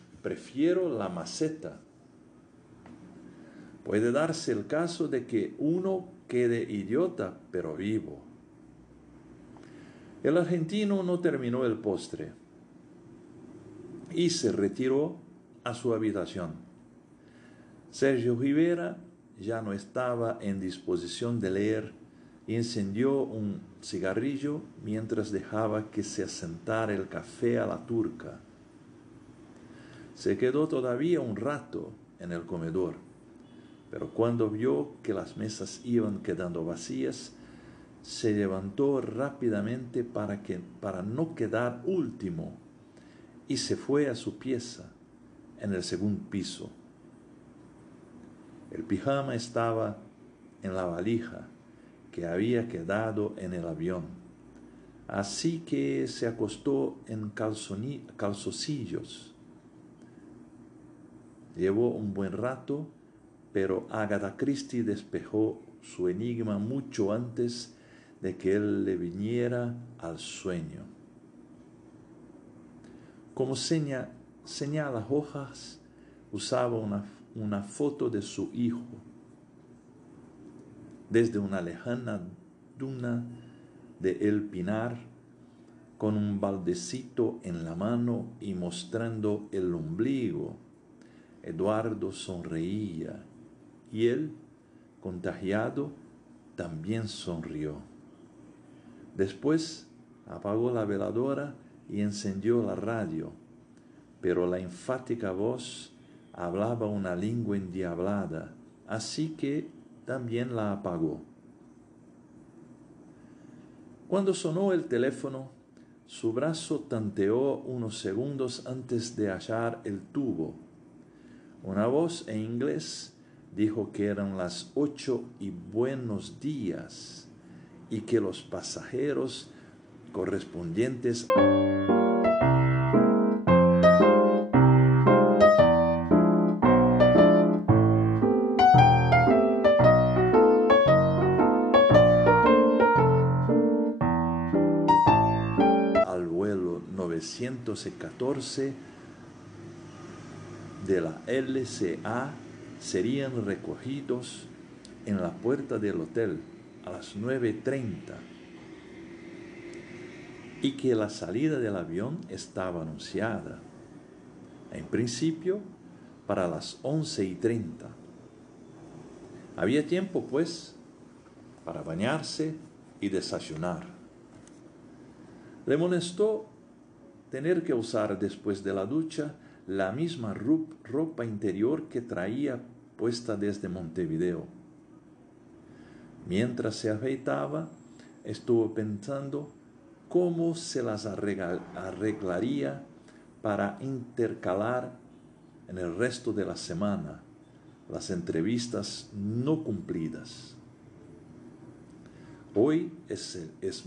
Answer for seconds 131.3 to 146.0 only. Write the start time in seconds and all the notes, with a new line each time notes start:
131.36 G2 C#5
131.88 G3 A#3 F4
132.24 E5
132.41 C2
132.93 G#3 A#3 C4 E4
133.47 F2 C5
133.83 D#5
134.00 G3 G#3 D#4 F4 C5
134.53 C2 C3
135.06 G3 G#3 D#4 F4 C5
135.41 D#5
135.58 E2 D5
136.11 F3 G#3 D4 E4
136.62 B1 B2 C5
137.00 D5
137.15 F3 G#3 D4 E4 D5
137.68 A1 A2
138.21 A3 B3 C4 G4
138.59 F#5
138.74 E1
138.78 G5
139.12 F5
139.26 A3 B3 C4 G4 E5
139.64 D5
139.79 B1
139.84 D#5
140.16 F#4
140.32 A3 B3 D#4 F4 A4
140.70 C#5
140.86 F#1 D#5
141.17 F4
141.21 F#4
141.38 A3 B3 D#4 F4 A4
141.74 C#5
141.90 A#1 C#5
141.94 D5
142.26 A#4
142.43 A3 A#3 D4 C5
142.80 A#4
142.95 F1 A4
143.48 A3 A#3 D4
144.01 E2
144.53 E3 G3 D4
144.88 A#5
145.06 A1 A5
145.57 G3 A3 C#4 G5
145.95 E5